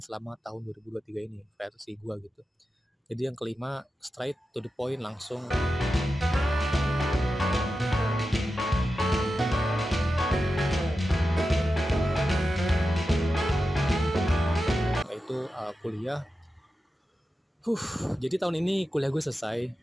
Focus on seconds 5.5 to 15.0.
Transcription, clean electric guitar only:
X:1
M:4/4
L:1/8
Q:"Swing" 1/4=151
K:Bmix
V:1 name="Clean electric guitar"
[E,G,=DF] [E,G,DF] z2 [E,G,DF] z2 [E,G,DF] | z [B,DAc] z2 [B,DAc] z2 [B,DAc] | z [B,DAc] z2 [B,DAc] z2 [B,DAc] | z [F,^A,EG] z2 [F,A,EG] z2 [F,A,EG] |
z [F,^A,EG] z2 [F,A,EG] z2 [F,A,EG] | z [F,^A,EG] z2 [F,A,EG] z2 [F,A,EG] |]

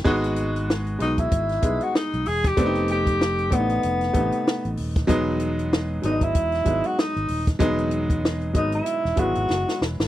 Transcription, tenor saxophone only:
X:1
M:4/4
L:1/16
Q:"Swing 16ths" 1/4=95
K:E
V:1 name="Tenor saxophone"
z6 D E4 F D2 G =G- | =G2 G4 B,8 z2 | z6 D E4 F D3 z | z6 D E3 F4 z2 |]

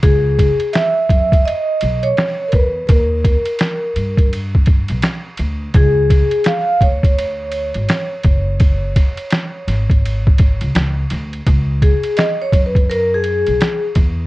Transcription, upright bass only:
X:1
M:4/4
L:1/16
Q:"Swing 16ths" 1/4=84
K:C#dor
V:1 name="Upright bass" clef=bass
C,,3 z3 F,,2 z2 B,,,2 z2 E,,2 | D,,3 z3 =G,,4- G,, B,,, z2 =D,,2 | C,,3 z3 =D,,4- D,, G,,, z2 F,,,2- | F,,,3 z3 G,,,4- G,,, C,, C,,2 =D,,2 |
C,,3 z3 F,,4- F,, B,,, z2 E,,2 |]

